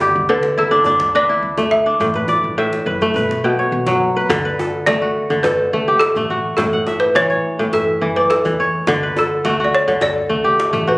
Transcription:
0.00 0.28 D3 medium
0.00 0.42 A3 medium
0.00 0.57 E4 medium
0.00 1.42 G4 medium
0.00 0.82 B4 medium
0.15 0.49 D2 medium
0.15 djembe slap soft
0.28 2.05 D3 medium
0.28 1.61 A4 medium
0.28 0.58 B4 medium
0.28 djembe slap soft
0.43 djembe slap soft
0.58 0.92 C#2 medium
0.58 1.29 E4 medium
0.58 1.17 A4 medium
0.71 0.86 D4 medium
0.71 djembe tone soft
0.84 1.15 D4 medium
0.84 djembe slap soft
0.84 djembe bass medium
1.00 1.35 D2 medium
1.00 djembe slap medium
1.15 1.86 D4 medium
1.15 2.15 B4 medium
1.15 1.68 D5 medium
1.29 2.86 E4 medium
1.42 1.89 D2 medium
1.42 djembe slap soft
1.58 3.01 A3 medium
1.58 djembe slap soft
1.58 djembe tone soft
1.71 2.82 E5 medium
1.86 3.54 D4 medium
2.00 2.35 A1 medium
2.00 2.57 A2 medium
2.00 djembe slap soft
2.00 djembe bass soft
2.14 2.86 B4 medium
2.14 djembe slap soft
2.28 3.39 D5 medium
2.28 djembe slap soft
2.28 djembe tone medium
2.44 2.78 A1 medium
2.44 djembe slap soft
2.58 3.20 A2 medium
2.58 3.61 E5 medium
2.73 djembe slap soft
2.86 3.09 F#1 medium
2.86 3.15 B4 medium
3.01 4.87 A3 medium
3.01 djembe tone soft
3.14 3.26 B1 medium
3.14 4.16 B4 medium
3.14 djembe slap soft
3.14 djembe bass soft
3.29 3.63 B1 medium
3.29 djembe slap soft
3.44 4.34 B2 medium
3.44 3.93 G5 medium
3.44 djembe slap soft
3.59 4.36 C#5 medium
3.72 4.18 B1 medium
3.87 4.34 F#3 medium
3.87 djembe slap soft
3.87 djembe tone soft
4.16 4.45 B4 medium
4.16 djembe slap soft
4.29 4.52 D2 medium
4.29 5.29 D3 medium
4.29 djembe slap medium
4.29 djembe bass medium
4.45 5.68 B4 medium
4.59 5.44 A4 medium
4.59 djembe tone medium
4.86 5.10 D2 medium
4.86 5.73 A3 medium
4.86 5.40 D5 medium
4.86 djembe slap medium
5.02 5.94 F#4 medium
5.30 5.65 D2 medium
5.30 6.64 D3 medium
5.30 djembe tone medium
5.43 6.76 A4 medium
5.43 6.03 B4 medium
5.43 djembe slap medium
5.43 djembe bass medium
5.73 5.96 C#2 medium
5.73 6.16 A3 medium
5.88 6.36 G4 medium
5.99 6.54 A4 medium
5.99 djembe slap medium
6.15 6.51 A1 medium
6.15 8.16 A3 medium
6.15 djembe tone soft
6.30 7.76 F#4 medium
6.57 6.82 A1 medium
6.57 7.58 A2 medium
6.57 7.03 A4 medium
6.57 djembe slap medium
6.57 djembe bass medium
6.73 7.69 F#5 medium
6.87 7.73 E5 medium
6.87 djembe tone medium
7.00 7.14 B4 medium
7.15 7.39 A1 medium
7.15 8.00 E3 medium
7.15 7.29 C#5 medium
7.15 7.75 C#5 medium
7.15 djembe slap medium
7.30 8.23 C#5 medium
7.59 7.94 A1 medium
7.59 8.93 A2 medium
7.59 djembe tone soft
7.73 8.18 A4 medium
7.73 8.76 E5 medium
7.73 djembe slap soft
7.73 djembe bass soft
8.02 8.25 F#1 medium
8.02 8.44 E3 medium
8.16 8.31 B4 medium
8.16 8.66 D5 medium
8.30 8.71 A4 medium
8.30 djembe slap medium
8.45 8.80 E2 medium
8.45 8.93 E3 medium
8.45 djembe tone soft
8.60 9.75 C#5 medium
8.87 9.11 D2 loud
8.87 9.87 D3 medium
8.87 djembe slap medium
8.87 djembe bass medium
9.03 10.26 B4 medium
9.16 10.01 A4 medium
9.16 9.69 A4 medium
9.16 djembe tone medium
9.45 9.68 D2 medium
9.45 10.29 A3 medium
9.45 9.59 F#4 medium
9.45 djembe slap medium
9.60 10.50 F#4 medium
9.64 9.72 D5 medium
9.75 10.04 C#5 loud
9.88 10.22 D2 medium
9.88 10.98 D3 medium
9.88 djembe tone soft
10.01 10.98 A4 medium
10.01 10.90 D5 loud
10.01 djembe slap medium
10.01 djembe bass soft
10.29 10.53 C#2 medium
10.29 10.72 A3 medium
10.44 10.93 G4 medium
10.60 djembe slap medium
10.73 10.98 A1 loud
10.73 10.98 A3 medium
10.73 djembe tone soft
10.87 10.98 F#4 medium
10.87 10.98 B4 medium

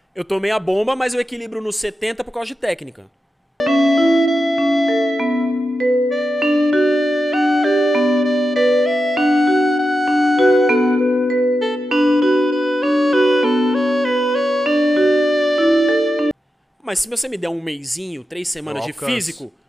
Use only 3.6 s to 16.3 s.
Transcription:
3.66 3.91 C#4 medium
3.66 4.27 E5 medium
3.97 4.47 E4 medium
4.28 5.46 E5 medium
4.58 4.83 C#4 soft
4.88 5.13 A4 medium
5.20 5.69 B3 medium
5.80 6.30 B4 medium
6.11 6.68 D5 medium
6.42 6.67 D4 medium
6.73 7.22 F#4 medium
6.73 7.35 D5 medium
7.34 7.58 D4 medium
7.34 7.66 F#5 medium
7.64 7.89 G4 medium
7.64 8.24 D5 medium
7.95 8.44 B3 medium
8.25 8.53 D5 medium
8.56 9.05 B4 medium
8.56 8.88 D5 medium
8.86 9.18 E5 medium
9.17 9.42 D4 medium
9.17 9.78 F#5 medium
9.47 9.97 F#4 soft
9.79 10.96 F#5 medium
10.08 10.33 D4 medium
10.39 10.63 F#4 medium
10.39 10.67 B4 medium
10.69 11.19 B3 medium
10.69 10.97 A4 medium
11.00 11.42 B4 medium
11.30 11.80 B4 medium
11.62 11.75 A4 medium
11.91 12.16 D4 medium
11.91 12.19 B4 medium
12.21 12.71 F#4 medium
12.21 12.50 B4 medium
12.52 12.84 B4 medium
12.82 13.08 D4 medium
12.82 13.15 C#5 medium
13.13 13.38 F#4 medium
13.13 13.46 B4 medium
13.43 13.93 B3 medium
13.43 13.76 A4 medium
13.74 14.06 C#5 medium
14.05 14.37 B4 medium
14.05 14.54 B4 medium
14.35 14.68 C#5 medium
14.66 14.91 D4 medium
14.66 16.31 D5 medium
14.96 15.46 F#4 medium
15.58 15.83 E4 medium
15.88 16.13 A4 medium
16.19 16.31 D4 medium

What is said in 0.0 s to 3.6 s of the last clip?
Eu tomei a bomba, mas eu equilibro no 70 por causa de técnica.